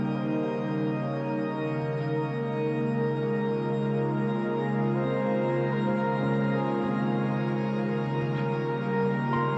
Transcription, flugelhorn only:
0, 0, Header, 1, 2, 480
1, 0, Start_track
1, 0, Tempo, 800000
1, 1059, Time_signature, 4, 2, 24, 8
1, 5742, End_track
2, 0, Start_track
2, 0, Title_t, "Flugelhorn"
2, 0, Program_c, 0, 56
2, 0, Note_on_c, 0, 70, 81
2, 93, Note_on_c, 0, 72, 89
2, 102, Note_off_c, 0, 70, 0
2, 414, Note_off_c, 0, 72, 0
2, 582, Note_on_c, 0, 73, 81
2, 916, Note_off_c, 0, 73, 0
2, 2738, Note_on_c, 0, 68, 87
2, 2967, Note_on_c, 0, 72, 113
2, 2976, Note_off_c, 0, 68, 0
2, 3438, Note_on_c, 0, 70, 93
2, 3447, Note_off_c, 0, 72, 0
2, 3929, Note_on_c, 0, 68, 77
2, 3938, Note_off_c, 0, 70, 0
2, 4654, Note_off_c, 0, 68, 0
2, 4896, Note_on_c, 0, 70, 98
2, 5742, Note_off_c, 0, 70, 0
2, 5742, End_track
0, 0, End_of_file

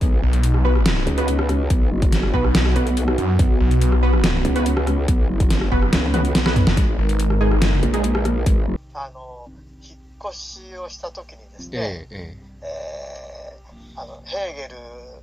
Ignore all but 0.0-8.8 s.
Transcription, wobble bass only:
0, 0, Header, 1, 2, 480
1, 0, Start_track
1, 0, Tempo, 422535
1, 14, Time_signature, 4, 2, 24, 8
1, 9957, End_track
2, 0, Start_track
2, 0, Title_t, "Wobble bass"
2, 0, Program_c, 0, 39
2, 14, Note_on_c, 0, 35, 103
2, 235, Note_off_c, 0, 35, 0
2, 1213, Note_on_c, 0, 37, 92
2, 1915, Note_off_c, 0, 37, 0
2, 1934, Note_on_c, 0, 35, 98
2, 2155, Note_off_c, 0, 35, 0
2, 2174, Note_on_c, 0, 30, 101
2, 2635, Note_off_c, 0, 30, 0
2, 3133, Note_on_c, 0, 35, 96
2, 3595, Note_off_c, 0, 35, 0
2, 3853, Note_on_c, 0, 35, 97
2, 4075, Note_off_c, 0, 35, 0
2, 5052, Note_on_c, 0, 37, 95
2, 5754, Note_off_c, 0, 37, 0
2, 5773, Note_on_c, 0, 35, 101
2, 5994, Note_off_c, 0, 35, 0
2, 6012, Note_on_c, 0, 30, 97
2, 6474, Note_off_c, 0, 30, 0
2, 6733, Note_on_c, 0, 37, 97
2, 7194, Note_off_c, 0, 37, 0
2, 7213, Note_on_c, 0, 35, 99
2, 7556, Note_off_c, 0, 35, 0
2, 7693, Note_on_c, 0, 32, 98
2, 7915, Note_off_c, 0, 32, 0
2, 8893, Note_on_c, 0, 34, 96
2, 9594, Note_off_c, 0, 34, 0
2, 9614, Note_on_c, 0, 32, 102
2, 9835, Note_off_c, 0, 32, 0
2, 9853, Note_on_c, 0, 30, 100
2, 9957, Note_off_c, 0, 30, 0
2, 9957, End_track
0, 0, End_of_file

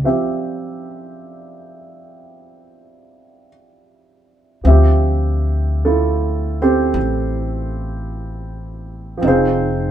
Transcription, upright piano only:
0, 0, Header, 1, 2, 480
1, 0, Start_track
1, 0, Key_signature, -1, "minor"
1, 0, Tempo, 1149425
1, 11, Time_signature, 4, 2, 24, 8
1, 4136, End_track
2, 0, Start_track
2, 0, Title_t, "Upright piano"
2, 0, Program_c, 0, 0
2, 0, Control_c, 0, 64, 127
2, 0, Note_on_c, 0, 74, 56
2, 18, Note_on_c, 0, 53, 43
2, 21, Note_on_c, 0, 60, 38
2, 22, Note_on_c, 0, 76, 42
2, 25, Note_on_c, 0, 67, 43
2, 1446, Note_off_c, 0, 74, 0
2, 1930, Note_off_c, 0, 53, 0
2, 1933, Note_off_c, 0, 60, 0
2, 1936, Note_on_c, 0, 53, 48
2, 1940, Note_on_c, 0, 60, 42
2, 1943, Note_off_c, 0, 76, 0
2, 1948, Control_c, 0, 64, 0
2, 1949, Note_off_c, 0, 67, 0
2, 1950, Note_on_c, 0, 76, 47
2, 1956, Note_on_c, 0, 67, 58
2, 2008, Control_c, 0, 64, 127
2, 2443, Note_on_c, 0, 69, 57
2, 2445, Note_on_c, 0, 57, 48
2, 2446, Note_on_c, 0, 64, 49
2, 2447, Note_on_c, 0, 65, 45
2, 2749, Note_off_c, 0, 69, 0
2, 2750, Note_off_c, 0, 57, 0
2, 2750, Note_off_c, 0, 64, 0
2, 2751, Note_off_c, 0, 65, 0
2, 2759, Note_off_c, 0, 67, 0
2, 2760, Note_off_c, 0, 60, 0
2, 2764, Note_on_c, 0, 72, 63
2, 2766, Note_on_c, 0, 60, 57
2, 2766, Note_on_c, 0, 67, 54
2, 2767, Note_on_c, 0, 69, 53
2, 2905, Note_off_c, 0, 72, 0
2, 2906, Note_off_c, 0, 60, 0
2, 2906, Note_off_c, 0, 67, 0
2, 2907, Note_off_c, 0, 69, 0
2, 3825, Note_off_c, 0, 53, 0
2, 3831, Note_on_c, 0, 53, 54
2, 3847, Note_on_c, 0, 60, 51
2, 3858, Note_off_c, 0, 76, 0
2, 3860, Control_c, 0, 64, 0
2, 3861, Note_on_c, 0, 63, 51
2, 3867, Note_off_c, 0, 60, 0
2, 3873, Note_on_c, 0, 72, 70
2, 3874, Note_on_c, 0, 60, 59
2, 3874, Note_on_c, 0, 68, 57
2, 3877, Note_on_c, 0, 65, 53
2, 3938, Control_c, 0, 64, 127
2, 4136, Note_off_c, 0, 53, 0
2, 4136, Note_off_c, 0, 60, 0
2, 4136, Note_off_c, 0, 63, 0
2, 4136, Note_off_c, 0, 65, 0
2, 4136, Note_off_c, 0, 68, 0
2, 4136, Note_off_c, 0, 72, 0
2, 4136, End_track
0, 0, End_of_file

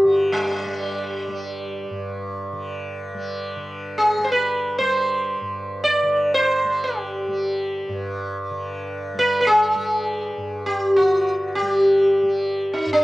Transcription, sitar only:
0, 0, Header, 1, 2, 480
1, 0, Start_track
1, 0, Tempo, 500000
1, 12516, End_track
2, 0, Start_track
2, 0, Title_t, "Sitar"
2, 0, Program_c, 0, 104
2, 0, Note_on_c, 0, 67, 70
2, 40, Note_off_c, 0, 67, 0
2, 40, Note_on_c, 0, 66, 70
2, 311, Note_on_c, 0, 55, 66
2, 323, Note_off_c, 0, 66, 0
2, 1912, Note_off_c, 0, 55, 0
2, 3817, Note_on_c, 0, 68, 72
2, 4073, Note_on_c, 0, 72, 56
2, 4090, Note_off_c, 0, 68, 0
2, 4140, Note_off_c, 0, 72, 0
2, 4144, Note_on_c, 0, 71, 74
2, 4589, Note_off_c, 0, 71, 0
2, 4593, Note_on_c, 0, 72, 74
2, 5599, Note_off_c, 0, 72, 0
2, 5603, Note_on_c, 0, 74, 84
2, 6062, Note_off_c, 0, 74, 0
2, 6090, Note_on_c, 0, 72, 81
2, 6566, Note_on_c, 0, 67, 64
2, 6588, Note_off_c, 0, 72, 0
2, 7639, Note_off_c, 0, 67, 0
2, 8820, Note_on_c, 0, 71, 99
2, 9018, Note_off_c, 0, 71, 0
2, 9029, Note_on_c, 0, 71, 60
2, 9088, Note_on_c, 0, 68, 93
2, 9092, Note_off_c, 0, 71, 0
2, 10231, Note_off_c, 0, 68, 0
2, 10234, Note_on_c, 0, 67, 71
2, 10521, Note_off_c, 0, 67, 0
2, 10525, Note_on_c, 0, 66, 78
2, 11086, Note_off_c, 0, 66, 0
2, 11090, Note_on_c, 0, 67, 78
2, 12225, Note_on_c, 0, 63, 69
2, 12260, Note_off_c, 0, 67, 0
2, 12407, Note_off_c, 0, 63, 0
2, 12411, Note_on_c, 0, 62, 65
2, 12516, Note_off_c, 0, 62, 0
2, 12516, End_track
0, 0, End_of_file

